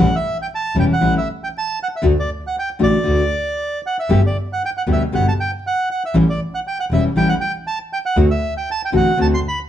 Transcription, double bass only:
0.00 A1
0.75 E1
1.02 A1
2.04 D2
2.81 A1
3.07 D2
4.10 G1
4.87 D2
5.14 G1
6.15 A1
6.90 E1
7.15 A1
8.17 D2
8.94 A1
9.20 D2

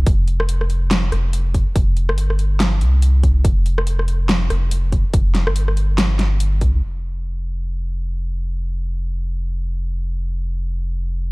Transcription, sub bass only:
0.07 F1
1.12 F1
1.76 F1
2.09 G1
2.81 C2
3.45 F1
4.50 F1
5.14 F1
5.47 G1
6.61 C2
6.74 C2
6.83 F1

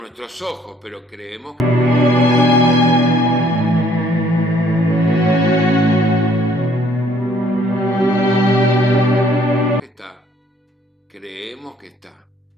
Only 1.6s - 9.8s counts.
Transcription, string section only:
Already playing: B2 E3 D4 E4
1.89 G#5
3.55 A2
4.78 C#4
4.93 F#4
6.59 B2
7.08 G3
7.77 G4
7.96 D4

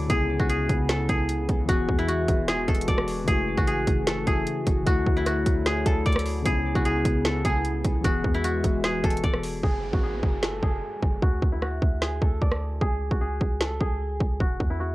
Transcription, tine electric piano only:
Already playing: D3 A3 E4 F#4
0.06 C#3 B3
0.11 E4 G#4
1.65 E3 B3
1.70 F#4 G#4
3.24 C#3 A3
3.29 E4 F#4
4.25 C#3 A3 E4 F#4
4.83 D3 A3
4.88 E4 F#4
6.42 C#3 B3
6.47 E4 G#4
8.01 E3 B3
8.06 F#4 G#4

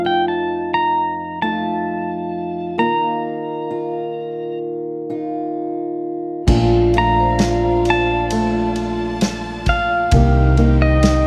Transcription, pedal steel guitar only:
0.06 G5
0.28 A5
0.74 A#5
1.42 A5
2.79 A#5
6.98 A#5
7.90 A5
9.69 F5
10.82 D#5

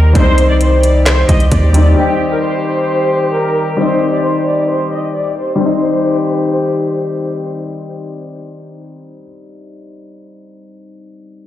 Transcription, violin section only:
Already playing: A#4
0.15 C5
0.49 D5
0.61 C5
0.83 D5
1.06 C5
1.29 D#5
1.52 D5
1.97 G4
2.31 A#4
2.43 C5
2.65 C5
3.33 A#4
3.79 C5
4.13 D5
4.24 C5
4.47 D5
4.70 C5
4.92 D#5
5.15 D5
5.38 C5
5.61 C5

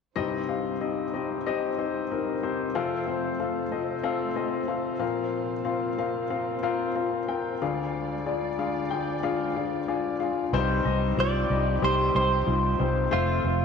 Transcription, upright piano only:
0.16 C2 G2 C4 D#4 G4 D#5
0.48 C4 D#4 G4 F5
0.81 C4 D#4 G4 D#5
1.14 C4 D#4 G4 D#5
1.46 C4 D#4 G4 D#5
1.79 C4 D#4 G4 C5
2.12 C4 D#4 G4 A#4
2.43 C4 D#4 G4 C5
2.75 F2 C3 C4 F4 A4 F5
3.07 C4 F4 A4 C5
3.40 C4 F4 A4 F5
3.72 C4 F4 A4 D#5
4.03 C4 F4 A4 F5
4.36 C4 F4 A4 D#5
4.68 C4 F4 A4 F5
4.99 A#2 F3 C4 F4 A#4 F5
5.65 C4 F4 A#4 F5
5.98 C4 F4 A#4 F5
6.30 C4 F4 A#4 F5
6.63 C4 F4 A#4 F5
6.95 C4 F4 A#4 F5
7.28 C4 F4 A#4 G5
7.62 D2 D3 D4 F4 G#4 F5
8.26 D4 F4 G#4 D5
8.59 D4 F4 G#4 F5
8.90 D4 F4 G#4 G5
9.23 D4 F4 G#4 F5
9.56 D4 F4 G#4 F5
9.88 D4 F4 G#4 F5 G#5
10.20 D4 F4 G#4 F5
10.53 G2 G3 C4 D#4 C5
10.85 G3 C4 D#4 D#5
11.17 G3 C4 D#4 F4
11.51 G3 C4 D#4 D#5
11.82 G3 C4 D#4 G4
12.14 G3 C4 D#4 C5
12.46 G3 C4 D#4 F4
12.80 G3 C4 D#4 C5
13.11 C3 A3 C4 F4 C5
13.44 A3 C4 F4 C5

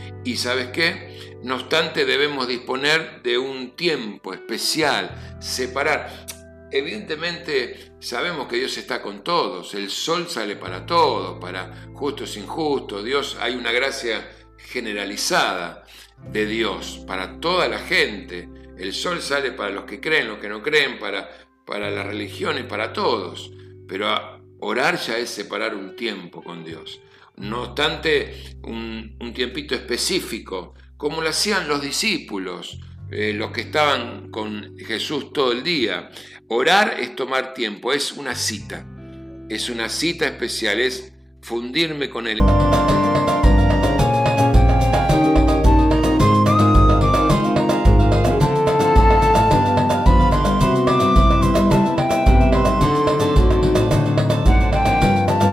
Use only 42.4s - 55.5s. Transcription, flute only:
Already playing: C6
43.44 A#5
43.99 G#5
44.54 G5
45.65 A5
45.91 A#5
46.20 C6
46.46 D#6
47.02 D6
47.31 C6
47.58 A#5
48.41 A5
50.06 B5
50.32 C6
50.87 D6
51.42 C6
51.71 A5
51.98 G5
52.53 C6
54.47 F#5
54.73 G5
55.28 A5

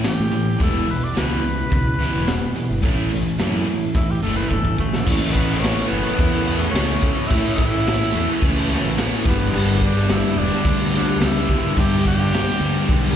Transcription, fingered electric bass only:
0.20 A2
0.60 E1
1.17 C#2
1.72 C#2
2.16 E1
2.70 G1
2.83 A1
3.39 F#2
3.95 A2
4.24 F#1
4.50 G1
4.79 A1
5.07 A1
5.91 F#1
6.19 E2
6.73 C#2
7.31 A2
8.14 E2
8.42 C#2
8.84 A1
9.26 G1
9.53 G1
10.36 E1
10.65 D2
11.21 C#2
11.77 G2
12.60 D2
12.89 B1

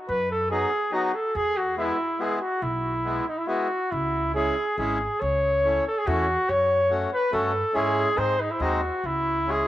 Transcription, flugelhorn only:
0.08 B4
0.31 A4
0.51 G#4
0.93 F#4
1.15 A4
1.35 G#4
1.57 F#4
1.77 E4
2.21 G#4
2.37 F#4 G#4
2.62 E4
3.28 D#4
3.38 E4
3.47 F#4
3.91 E4
4.35 G#4
4.79 G#4
5.21 C#5
5.87 A4
5.98 G#4
6.07 F#4
6.50 C#5
7.13 B4
7.33 A4
7.75 G#4
8.18 C5
8.40 D#4
8.51 E4
8.62 F#4
9.06 E4
9.51 G#4

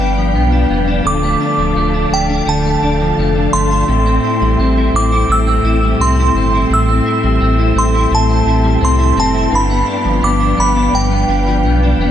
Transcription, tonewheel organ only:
Already playing: D4 B4 F5 G5
1.05 A4 A5
3.88 C4 E5 G5
9.51 D4 B4 F5

